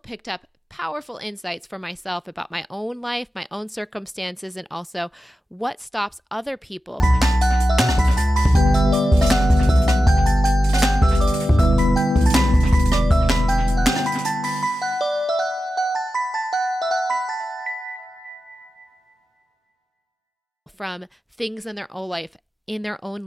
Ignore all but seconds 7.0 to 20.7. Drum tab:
HH |x-----------------------x-----------x-----------------------x---x---x---x-----------o-----------|x-----------x-----------x-----------x--x--x--x--------------x---x---x---x---x---x---x-----------|x-----------x-----------x-----------x--x--x--x--------------x---x---x---x---x---x---x-----------|x-----------x-----------x-----------x--x--x--x--------------x---x---x---x---x---x---x-----------|
CP |------------x-----------------------------------x-----------------------------------------------|------------------------------------------------x-----------------------------------------------|------------------------------------------------x-----------------------------------------------|------------------------------------------------x-----------------------------------------------|
SD |------------o-----------------------------------o-----r-----------------------------------------|------------------------------------------r-----o-----------------------------------r-----------|------------------------------------------r-----o-----------------------------------------------|------------------------------------------------o-----------------------------------r-----------|
BD |o-----------------------------------------------------------o-----------------------------o-----|o-----------------------------------o-----------------------o-----------o-----------------------|o-----------------------------------------------------------o-----------------------------o-----|o-----------------------------------o-----------------------o-----------o-----------------------|

HH |x-----------------------x-----------x-----------------------x---x---x---x-----------o-----------|------------------------------------------------------------------------------------------------|------------------------------------------------------------------------------------------------|------------------------------------------------------------------------------------------------|
CP |------------x-----------------------------------x-----------------------------------------------|------------------------------------------------------------------------------------------------|------------------------------------------------------------------------------------------------|------------------------------------------------------------------------------------------------|
SD |------------o-----------------------------------o-----r-----------------------------------------|------------------------------------------------------------------------------------------------|------------------------------------------------------------------------------------------------|------------------------------------------------------------------------------------------------|
BD |o-----------------------------------------------------------------------------------------------|------------------------------------------------------------------------------------------------|------------------------------------------------------------------------------------------------|------------------------------------------------------------------------------------------------|

HH |------------------------------------------------------------------------------------------------|
CP |------------------------------------------------------------------------------------------------|
SD |------------------------------------------------------------------------------------------------|
BD |------------------------------------------------------------------------------------------------|